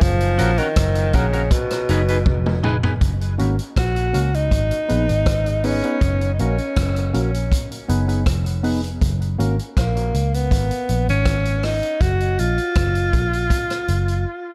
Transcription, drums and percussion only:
0.01 kick loud
0.01 closed hi-hat medium
0.20 closed hi-hat soft
0.39 closed hi-hat medium
0.58 closed hi-hat soft
0.76 kick loud
0.76 cross-stick loud
0.76 closed hi-hat loud
0.95 closed hi-hat medium
1.13 kick medium
1.13 closed hi-hat medium
1.33 closed hi-hat medium
1.51 kick loud
1.51 closed hi-hat medium
1.70 cross-stick medium
1.70 closed hi-hat medium
1.89 closed hi-hat medium
2.08 closed hi-hat soft
2.26 kick loud
2.26 high tom soft
2.46 mid tom medium
2.64 mid tom medium
2.83 floor tom medium
3.01 kick loud
3.01 closed hi-hat medium
3.21 closed hi-hat soft
3.39 closed hi-hat medium
3.59 closed hi-hat soft
3.76 kick loud
3.76 cross-stick loud
3.76 closed hi-hat medium
3.96 closed hi-hat soft
4.14 closed hi-hat medium
4.34 closed hi-hat medium
4.51 kick loud
4.51 closed hi-hat medium
4.71 closed hi-hat medium
4.89 closed hi-hat medium
5.09 closed hi-hat soft
5.26 kick loud
5.26 cross-stick loud
5.26 closed hi-hat medium
5.46 closed hi-hat medium
5.64 open hi-hat medium
5.84 closed hi-hat soft
6.01 kick medium
6.01 closed hi-hat medium
6.21 closed hi-hat soft
6.39 closed hi-hat medium
6.58 closed hi-hat soft
6.76 kick loud
6.76 cross-stick loud
6.76 closed hi-hat medium
6.96 closed hi-hat medium
7.14 closed hi-hat medium
7.34 closed hi-hat medium
7.52 kick medium
7.52 closed hi-hat loud
7.72 closed hi-hat medium
7.89 closed hi-hat medium
8.09 closed hi-hat soft
8.26 kick loud
8.26 cross-stick medium
8.26 closed hi-hat medium
8.46 closed hi-hat medium
8.64 open hi-hat medium
8.84 closed hi-hat soft
9.01 kick loud
9.01 closed hi-hat medium
9.22 closed hi-hat soft
9.40 closed hi-hat medium
9.59 closed hi-hat soft
9.77 kick loud
9.77 cross-stick loud
9.77 closed hi-hat medium
9.97 closed hi-hat medium
10.14 closed hi-hat medium
10.34 closed hi-hat medium
10.51 kick medium
10.51 closed hi-hat medium
10.71 closed hi-hat medium
10.89 closed hi-hat medium
11.09 closed hi-hat soft
11.26 kick medium
11.26 cross-stick loud
11.26 closed hi-hat medium
11.45 closed hi-hat medium
11.63 cross-stick medium
11.63 open hi-hat medium
11.83 closed hi-hat soft
12.01 kick loud
12.01 closed hi-hat medium
12.20 closed hi-hat soft
12.39 closed hi-hat medium
12.58 closed hi-hat soft
12.75 kick loud
12.75 cross-stick loud
12.75 closed hi-hat medium
12.95 closed hi-hat soft
13.13 kick medium
13.13 closed hi-hat medium
13.33 closed hi-hat medium
13.50 kick medium
13.50 closed hi-hat medium
13.70 cross-stick medium
13.70 closed hi-hat soft
13.88 closed hi-hat medium
14.08 closed hi-hat soft

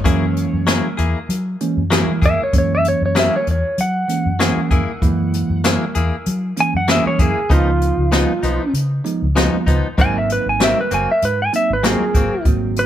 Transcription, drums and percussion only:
0.05 kick medium
0.05 closed hi-hat medium
0.36 closed hi-hat medium
0.67 snare loud
0.67 closed hi-hat medium
0.98 closed hi-hat medium
1.30 closed hi-hat medium
1.60 closed hi-hat medium
1.91 snare loud
1.91 closed hi-hat medium
2.22 kick loud
2.22 closed hi-hat medium
2.53 kick medium
2.53 closed hi-hat medium
2.85 closed hi-hat medium
3.15 snare loud
3.15 closed hi-hat medium
3.47 closed hi-hat medium
3.78 closed hi-hat medium
4.09 closed hi-hat medium
4.40 snare loud
4.40 closed hi-hat medium
4.71 kick loud
4.71 closed hi-hat medium
5.02 kick loud
5.02 closed hi-hat medium
5.33 closed hi-hat medium
5.64 snare loud
5.64 closed hi-hat medium
5.95 closed hi-hat medium
6.26 closed hi-hat medium
6.57 closed hi-hat medium
6.88 snare loud
6.88 closed hi-hat medium
7.19 kick loud
7.19 closed hi-hat medium
7.50 kick loud
7.50 closed hi-hat medium
7.81 closed hi-hat medium
8.12 snare loud
8.12 closed hi-hat medium
8.43 closed hi-hat medium
8.74 closed hi-hat medium
9.05 closed hi-hat medium
9.36 snare loud
9.36 closed hi-hat medium
9.67 kick loud
9.67 closed hi-hat medium
9.98 kick loud
9.98 closed hi-hat medium
10.29 closed hi-hat medium
10.60 snare loud
10.60 closed hi-hat medium
10.91 closed hi-hat medium
11.22 closed hi-hat medium
11.53 closed hi-hat medium
11.84 snare loud
11.84 closed hi-hat medium
12.14 kick medium
12.14 closed hi-hat medium
12.45 kick loud
12.45 closed hi-hat medium
12.76 closed hi-hat medium

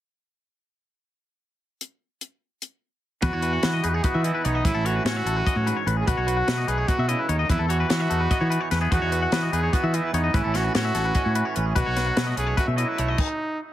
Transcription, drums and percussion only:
1.81 closed hi-hat medium
2.21 closed hi-hat soft
2.62 closed hi-hat medium
3.22 kick loud
3.22 closed hi-hat medium
3.42 closed hi-hat medium
3.63 snare medium
3.63 closed hi-hat medium
3.84 closed hi-hat medium
4.04 kick loud
4.04 closed hi-hat medium
4.24 closed hi-hat medium
4.45 closed hi-hat medium
4.65 kick loud
4.65 closed hi-hat medium
4.86 closed hi-hat medium
5.06 snare loud
5.06 closed hi-hat medium
5.27 closed hi-hat medium
5.47 kick loud
5.47 closed hi-hat medium
5.67 closed hi-hat medium
5.88 closed hi-hat medium
6.07 kick loud
6.07 closed hi-hat medium
6.28 closed hi-hat medium
6.48 snare medium
6.48 closed hi-hat medium
6.68 closed hi-hat medium
6.88 kick loud
6.88 closed hi-hat medium
7.09 closed hi-hat medium
7.29 closed hi-hat medium
7.50 kick medium
7.50 closed hi-hat medium
7.70 closed hi-hat medium
7.90 snare medium
7.90 closed hi-hat medium
8.11 closed hi-hat medium
8.31 kick loud
8.31 closed hi-hat medium
8.52 closed hi-hat medium
8.71 snare soft
8.71 closed hi-hat medium
8.92 kick loud
8.92 closed hi-hat medium
9.12 closed hi-hat soft
9.32 snare loud
9.32 closed hi-hat medium
9.53 closed hi-hat medium
9.73 kick loud
9.73 closed hi-hat medium
9.94 closed hi-hat medium
10.14 closed hi-hat medium
10.34 kick loud
10.34 closed hi-hat medium
10.55 snare soft
10.55 closed hi-hat medium
10.75 snare medium
10.75 closed hi-hat medium
10.95 snare soft
10.95 closed hi-hat medium
11.15 kick medium
11.15 closed hi-hat medium
11.35 closed hi-hat medium
11.56 closed hi-hat medium
11.76 kick loud
11.76 closed hi-hat medium
11.97 snare soft
11.97 closed hi-hat medium
12.17 snare loud
12.17 closed hi-hat medium
12.37 closed hi-hat medium
12.58 kick medium
12.58 closed hi-hat medium
12.78 closed hi-hat medium
12.98 closed hi-hat medium
13.18 kick medium
13.18 crash medium

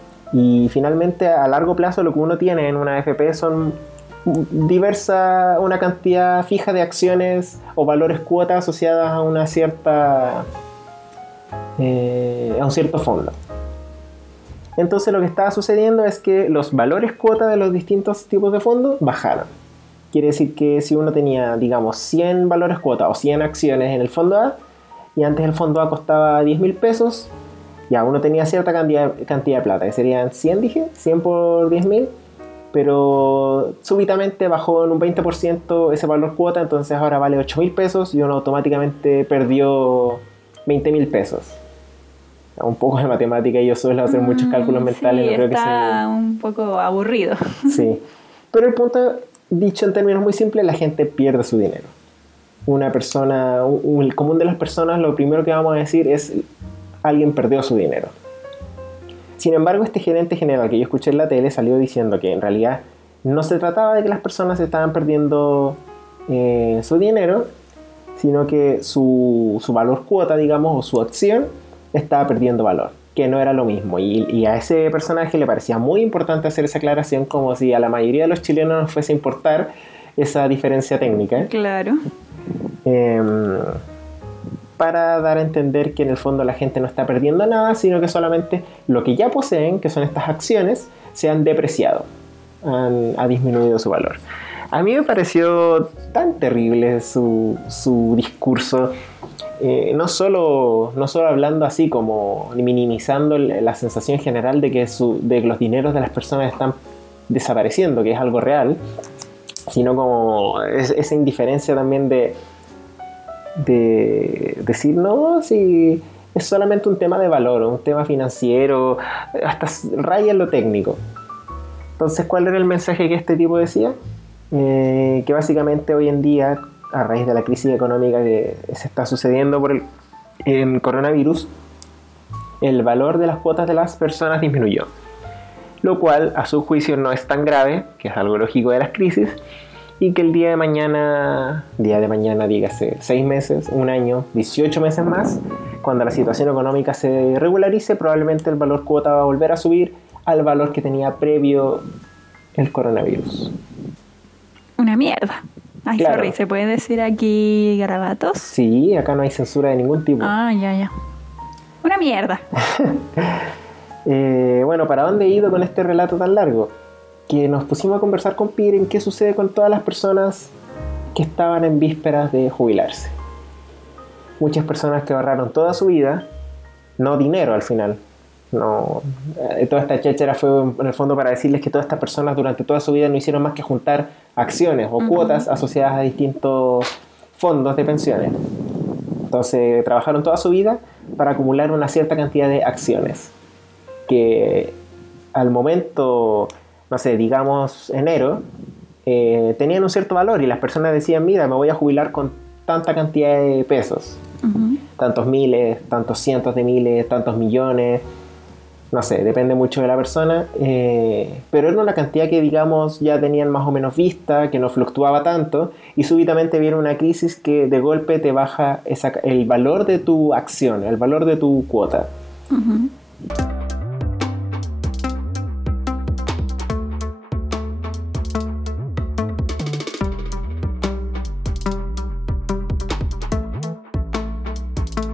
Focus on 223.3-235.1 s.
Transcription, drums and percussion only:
223.35 closed hi-hat medium
223.39 kick loud
223.39 closed hi-hat medium
223.70 closed hi-hat medium
224.01 kick medium
224.21 snare loud
224.21 clap medium
224.21 closed hi-hat medium
224.63 closed hi-hat medium
224.84 kick medium
224.84 closed hi-hat medium
224.94 closed hi-hat medium
224.99 closed hi-hat medium
225.04 closed hi-hat medium
225.09 closed hi-hat medium
225.35 closed hi-hat medium
225.66 kick medium
225.87 closed hi-hat medium
226.08 kick loud
226.18 closed hi-hat medium
226.28 snare loud
226.28 clap medium
226.28 closed hi-hat medium
226.39 kick medium
226.49 closed hi-hat medium
226.60 closed hi-hat medium
226.70 kick loud
226.70 closed hi-hat medium
227.01 closed hi-hat medium
227.32 kick medium
227.52 snare loud
227.52 clap medium
227.52 closed hi-hat medium
227.94 closed hi-hat medium
228.15 kick medium
228.15 closed hi-hat medium
228.25 closed hi-hat medium
228.30 closed hi-hat medium
228.35 closed hi-hat medium
228.40 closed hi-hat medium
228.66 closed hi-hat medium
228.97 kick medium
228.97 cross-stick medium
229.18 closed hi-hat medium
229.39 kick loud
229.49 snare medium
229.49 closed hi-hat medium
229.59 snare medium
229.59 closed hi-hat medium
229.66 snare medium
229.73 snare medium
229.80 snare medium
229.80 closed hi-hat medium
229.87 snare loud
229.87 closed hi-hat medium
229.94 snare medium
229.94 closed hi-hat medium
230.01 kick loud
230.01 closed hi-hat soft
230.32 closed hi-hat medium
230.63 kick medium
230.83 snare loud
230.83 clap medium
230.83 closed hi-hat medium
231.25 closed hi-hat medium
231.46 kick medium
231.46 closed hi-hat medium
231.56 closed hi-hat medium
231.61 closed hi-hat medium
231.66 closed hi-hat medium
231.71 closed hi-hat medium
231.97 closed hi-hat medium
232.28 kick medium
232.49 closed hi-hat medium
232.70 kick loud
232.80 closed hi-hat medium
232.90 snare loud
232.90 clap medium
232.90 closed hi-hat medium
233.01 kick loud
233.11 closed hi-hat medium
233.22 closed hi-hat medium
233.32 kick loud
233.32 closed hi-hat medium
233.63 closed hi-hat medium
233.94 kick medium
234.14 snare loud
234.14 clap medium
234.14 closed hi-hat medium
234.56 closed hi-hat medium
234.77 kick medium
234.77 closed hi-hat medium
234.87 closed hi-hat medium
234.92 closed hi-hat medium
234.97 closed hi-hat medium
235.03 closed hi-hat medium

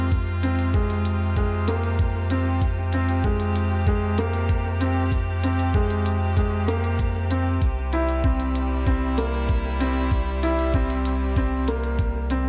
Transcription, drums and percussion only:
0.12 kick loud
0.12 closed hi-hat soft
0.43 closed hi-hat medium
0.59 closed hi-hat soft
0.74 kick loud
0.90 closed hi-hat soft
1.05 closed hi-hat medium
1.36 kick medium
1.36 closed hi-hat soft
1.68 closed hi-hat medium
1.83 closed hi-hat soft
1.99 kick loud
1.99 closed hi-hat soft
2.30 closed hi-hat medium
2.62 kick loud
2.62 closed hi-hat soft
2.93 closed hi-hat medium
3.09 closed hi-hat soft
3.24 kick loud
3.40 closed hi-hat soft
3.56 closed hi-hat medium
3.87 kick loud
3.87 closed hi-hat soft
4.18 closed hi-hat medium
4.33 closed hi-hat soft
4.49 kick loud
4.49 closed hi-hat soft
4.81 closed hi-hat medium
5.12 kick loud
5.12 closed hi-hat soft
5.44 closed hi-hat medium
5.59 closed hi-hat soft
5.74 kick loud
5.90 closed hi-hat soft
6.06 closed hi-hat medium
6.37 kick medium
6.37 closed hi-hat soft
6.68 closed hi-hat medium
6.84 closed hi-hat soft
6.99 kick loud
6.99 closed hi-hat soft
7.31 closed hi-hat medium
7.62 kick medium
7.62 closed hi-hat soft
7.93 closed hi-hat medium
8.09 closed hi-hat soft
8.24 kick loud
8.40 closed hi-hat soft
8.55 closed hi-hat medium
8.87 kick medium
8.87 closed hi-hat soft
9.18 closed hi-hat medium
9.34 closed hi-hat soft
9.49 kick medium
9.49 closed hi-hat soft
9.81 closed hi-hat medium
10.11 kick medium
10.11 closed hi-hat soft
10.43 closed hi-hat medium
10.59 closed hi-hat soft
10.74 kick loud
10.90 closed hi-hat soft
11.05 closed hi-hat medium
11.36 kick medium
11.36 closed hi-hat soft
11.68 closed hi-hat medium
11.84 closed hi-hat soft
11.99 kick loud
11.99 closed hi-hat soft
12.30 closed hi-hat medium

